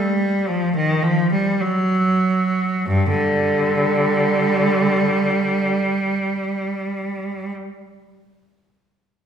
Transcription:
Already playing: G3
0.48 F3
0.76 D#3
1.03 F3
1.32 G3
1.61 F#3
2.88 G2
3.10 D3 G3

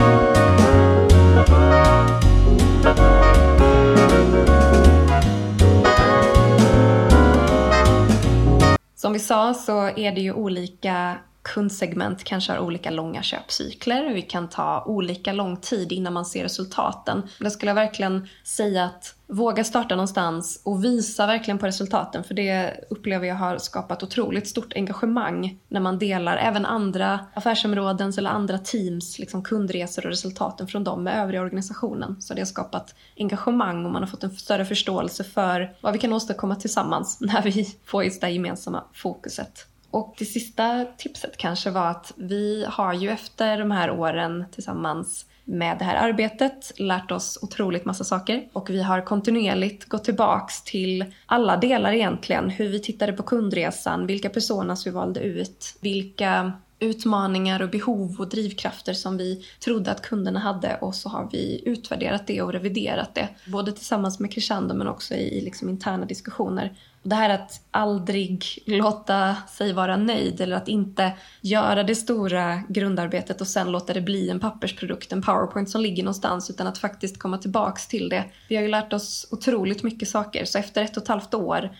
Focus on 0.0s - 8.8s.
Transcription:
Already playing: A#2 B2 D#3 F#4 A#4 C#5 D#5 F5
0.00 A#3 C#4 D#4 F#4 C#5
0.21 muted upright bass stroke
0.35 G#2 D#3 A#3 C#4 F#4 A#4 C#5 D#5, hi-hat pedal, ride
0.48 F#2
0.58 D#2 F#3 C#4 D#4 G#4, snare, ride
0.72 F#2 D#3 A#3 C#4 F#4
0.96 G#3 C#4 F#4 A#4
1.09 F2 D#3 F#3 A#3 C#4 D#4 F#4 A#4, hi-hat pedal, ride
1.36 A#3 D#4 F#4 C#5
1.46 D#2 D#3 A#3 C#4 F#4, ride
1.50 F#4 A#4 D#5
1.70 F#4 A#4 C#5 D#5
1.84 A#1 D#3 A#3 C#4 F#4, hi-hat pedal, ride
2.08 ride
2.21 F#1 D#3 A#3 C#4 F#4, ride
2.45 F#3 B3 F4 G#4
2.59 F1 D#3 A#3 C#4 F#4, hi-hat pedal, ride
2.83 C#4 F#4 A#4 D#5, ride
2.97 F#1 D#3 A#3 C#4 D#4 F#4 C#5, ride
3.01 F#4
3.21 F#4 A#4 C#5 D#5
3.34 C#2 D#3 A#3 C#4 F#4, hi-hat pedal, ride
3.58 F#3 C#4 D#4 G#4, kick, crash
3.72 A#1 D#3 A#3 C#4 F#4
3.95 F#3 B3 F4 F#4 G#4 A#4 C#5 D#5, snare
4.09 B1 D#3 F#3 A#3 C#4 D#4 F#4 A#4, hi-hat pedal, ride
4.33 F#3 C#4 D#4 A#4
4.46 C#2 D#3 A#3 C#4 D#4 F#4 C#5, ride
4.59 snare
4.71 F#3 B3 F4 G#4, snare
4.84 D#2 D#3 A#3 C#4 F#4, hi-hat pedal, ride
5.08 F#4 G#4 B4 F5, ride
5.22 G#2 F#3 B3 D#4, ride
5.59 F#2 G#2 F#3 G#3 B3 C#4 D#4 F#4 A#4, hi-hat pedal, ride
5.84 B3 F#4 G#4 B4 D#5, muted upright bass stroke
5.97 G#2 B2 F#3 B3 D#4 F#4 G#4 C#5, ride
6.21 muted upright bass stroke, snare
6.34 G#2 A#2 F#3 B3 D#4, hi-hat pedal, ride
6.58 F#3 C4 D#4 A4, snare, ride
6.73 A2 F#3 C4 D#4
7.10 D2 A2 F#3 G#3 B3 C4 D4 D#4 F4 F#4 B4, hi-hat pedal, ride
7.34 B3 F4 G#4 D5, ride
7.47 C2 A2 F#3 C4 D#4 F#4 A4 D#5, ride
7.71 F#4 A4 C5 D#5
7.85 G#1 A2 F#3 C4 D#4, hi-hat pedal, ride
8.09 snare, ride
8.22 A#1 D#3 A#3 C#4 F#4, ride
8.46 D#3 G#3 C#4 F#4
8.60 F#1 D#3 A#3 C#4 F#4 A#4 C#5 D#5, hi-hat pedal, ride

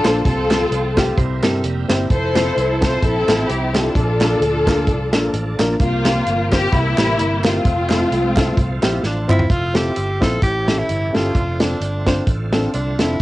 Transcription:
Already playing: F3 A3 D4 F4 A4
0.04 A#1 A#3 D4 F4 C5, snare, clap, closed hi-hat
0.25 C2 C3 F3 A3 C4 F4 G#4 A4, kick, closed hi-hat
0.31 A4
0.50 A3 C4 F4 A4, snare, clap, closed hi-hat
0.71 C2, closed hi-hat
0.96 A3 C4 F4 G4, kick, snare, clap, closed hi-hat
1.17 C2 C3 G3 C4 D#4 E4 A#4 C5, kick, closed hi-hat
1.23 E4
1.42 G2 C4 E4 G4 A4 A#4, snare, clap, closed hi-hat
1.64 F1 A#3 G4, closed hi-hat
1.88 G1 C4 E4 G4 C5, snare, clap, closed hi-hat
2.10 F1 F3 C4 E4 A4 C5, kick, closed hi-hat
2.34 C4 E4 F4 A4, snare, clap, closed hi-hat
2.57 C2, closed hi-hat
2.81 C4 E4 F4 A4 C5, kick, snare, clap, closed hi-hat
3.03 A#1 C4 E4 A4, kick, closed hi-hat
3.27 A1 C4 E4 F4 A4, snare, clap, closed hi-hat
3.49 C2 G4, closed hi-hat
3.73 C4 D4 E4 F4 G4 A4, snare, clap, closed hi-hat
3.95 A#1 A#2 F3 A#3 D4 A4, kick, closed hi-hat
4.20 A#3 D4 F4 A4, snare, clap, closed hi-hat
4.40 D2, closed hi-hat
4.66 A#3 D4 F4 A#4, kick, snare, clap, closed hi-hat
4.87 C2, kick, closed hi-hat
5.13 A#1 A#3 D4 F4 A4, snare, clap, closed hi-hat
5.33 A1, closed hi-hat
5.59 A#1 A#3 D4 F4 A#4, snare, clap, closed hi-hat
5.80 C2 C3 F3 A#3 C4 F4 G4, kick, closed hi-hat
6.05 C4 F4 G4 A#4, snare, clap, closed hi-hat
6.26 G1, closed hi-hat
6.52 C4 F4 G4 C5, kick, snare, clap, closed hi-hat
6.72 C2 C3 E3 G3 A#3 C4 E4 G4, kick, closed hi-hat
6.98 A1 C4 E4 G4 A#4, snare, clap, closed hi-hat
7.19 G1, closed hi-hat
7.44 A3 C4 E4 F4 G4 A#4, snare, clap, closed hi-hat
7.65 F1 F3 A3 C4 F4, kick, closed hi-hat
7.89 C4 E4 F4 A4, snare, clap, closed hi-hat
8.11 C2, closed hi-hat
8.36 C4 E4 F4 A4, kick, snare, clap, closed hi-hat
8.57 C2, kick, closed hi-hat
8.82 A#1 C4 E4 F4 G4, snare, clap, closed hi-hat
9.03 A1 D4, snare
9.28 G1 C4 E4 F4 C5, clap, mid tom
9.39 floor tom
9.50 F1 A3 C4 E4 F4, kick, closed hi-hat
9.74 C4 E4 F4 G4 A4, snare, closed hi-hat
9.96 G1, closed hi-hat
10.20 A#1 C4 E4 F4 A4 C5, kick, snare, closed hi-hat
10.42 A1 A2 E3 A3 C#4 F#4 G4, kick, closed hi-hat
10.49 G4
10.67 C#4 E4 G4 A4, snare, closed hi-hat
10.79 E4
10.89 G1, closed hi-hat
11.12 G1 C#4 E4 F4 G4 A4, snare, closed hi-hat
11.35 F1 D3 A3 C4 E4, kick, closed hi-hat
11.41 F4
11.59 C4 D4 F4 A4, snare, closed hi-hat
11.80 G1, closed hi-hat
12.06 C4 D4 F4 C5, kick, snare, closed hi-hat
12.27 A1, kick, closed hi-hat
12.52 C4 D4 F4 A4, snare, closed hi-hat
12.74 C2 D4, closed hi-hat
12.99 F1 C4 D4 E4 F4 A4, snare, closed hi-hat

